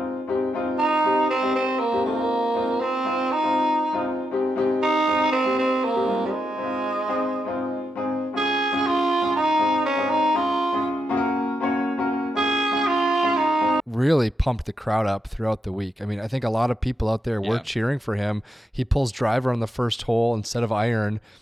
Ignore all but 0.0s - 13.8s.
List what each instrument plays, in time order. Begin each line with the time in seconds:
Already playing: grand piano G#3 C4 D#4 F4
0.27 grand piano G#3 C4 D#4 G4
0.53 grand piano G#3 C4 D#4 F4
0.79 tenor saxophone D#4
1.04 grand piano G#3 C4 D#4 G4
1.30 tenor saxophone C4
1.41 grand piano G#3 C4 D#4 G4
1.55 tenor saxophone C4
1.80 tenor saxophone A#3
1.92 grand piano G#3 C4 D#4 G4
2.05 grand piano G#3 C4 D#4 F4, tenor saxophone A#3
2.55 grand piano G#3 C4 D#4 F4
2.81 tenor saxophone C4
3.04 grand piano G#3 C4 D#4 F4
3.31 tenor saxophone D#4
3.42 grand piano G#3 C4 D#4 F4
3.93 grand piano G#3 C4 D#4 F4
4.31 grand piano G#3 C4 D#4 G4
4.56 grand piano G#3 C4 D#4 G4
4.82 tenor saxophone D#4
5.07 grand piano G#3 C4 D#4 G#4
5.32 tenor saxophone C4
5.44 grand piano G#3 A#3 D#4 G4
5.51 grand piano C4
5.58 tenor saxophone C4
5.84 tenor saxophone A#3
5.94 grand piano G#3 C4 D#4 G4
6.06 grand piano G3 C4 D#4 F4
6.12 grand piano G#3
6.26 tenor saxophone G3
6.32 tenor saxophone G#3
6.57 grand piano G#3 C4 D#4 E4
6.65 grand piano F4
7.07 grand piano G#3 C4 D#4 G#4
7.45 grand piano G#3 C4 D#4 F4
7.95 grand piano G#3 C4 D#4 G#4
8.33 grand piano G#3 C#4 F4 G#4, tenor saxophone G#4
8.72 grand piano G#3 C#4 F4 G#4
8.87 tenor saxophone F4
9.22 grand piano G#3 C#4 F4 G#4
9.36 tenor saxophone D#4
9.59 grand piano G#3 C4 D#4 G#4
9.86 tenor saxophone C#4
9.97 grand piano G#3 C4 D#4 G#4
10.10 tenor saxophone D#4
10.34 grand piano G#3 C#4 F4 G#4, tenor saxophone F4
10.72 grand piano G#3 C#4 E4 G#4
10.79 grand piano F4
11.09 grand piano A#3 C#4 F#4 G#4
11.17 grand piano A#4
11.60 grand piano A#3 C#4 F#4 C#5
11.97 grand piano A#3 C#4 F#4 A#4
12.35 grand piano G#3 C#4 F4 G#4, tenor saxophone G#4
12.71 grand piano G#3 C#4 F4 G#4
12.87 tenor saxophone F4
13.23 grand piano G#3 C#4 F4 G#4
13.37 tenor saxophone D#4
13.61 grand piano G#3 C4 D#4 G#4